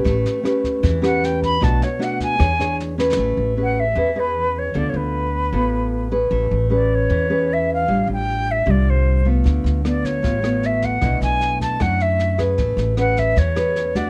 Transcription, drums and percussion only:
0.05 kick, snare
0.26 snare
0.45 cross-stick, snare
0.64 kick, snare
0.84 kick, snare
1.04 cross-stick, snare
1.24 snare
1.43 kick, snare
1.62 kick, cross-stick, snare
1.82 snare
2.02 snare
2.20 kick, snare
2.40 kick, cross-stick, snare
2.60 snare
2.80 snare
3.00 snare
3.13 snare
9.45 kick, snare
9.66 snare
9.85 cross-stick, snare
10.05 kick, snare
10.24 kick, snare
10.44 cross-stick, snare
10.63 snare
10.82 kick, snare
11.02 kick, cross-stick, snare
11.22 snare
11.41 snare
11.61 kick, snare
11.80 kick, cross-stick, snare
12.00 snare
12.19 snare
12.39 kick, cross-stick, snare
12.58 kick, snare
12.78 snare
12.97 cross-stick, snare
13.17 kick, snare
13.37 kick, snare
13.56 cross-stick, snare
13.76 snare
13.95 kick, snare

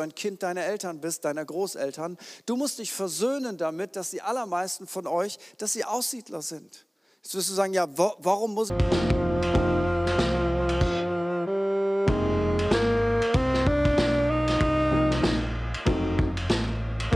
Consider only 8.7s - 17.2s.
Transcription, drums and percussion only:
8.79 kick, ride
8.92 snare, hi-hat pedal, ride
9.10 kick
9.42 ride
9.55 kick, ride
10.06 snare, ride
10.19 snare, hi-hat pedal, ride
10.69 ride
10.81 kick, crash
12.08 kick, ride
12.59 ride
12.71 snare, hi-hat pedal, ride
13.22 ride
13.34 kick, ride
13.54 snare
13.67 kick
13.85 kick, ride
13.98 snare, hi-hat pedal, ride
14.48 snare, ride
14.61 kick, ride
15.11 snare, ride
15.23 snare, hi-hat pedal, ride
15.74 ride
15.86 kick, ride
16.19 kick
16.37 ride
16.49 snare, hi-hat pedal, ride
17.00 ride
17.13 kick

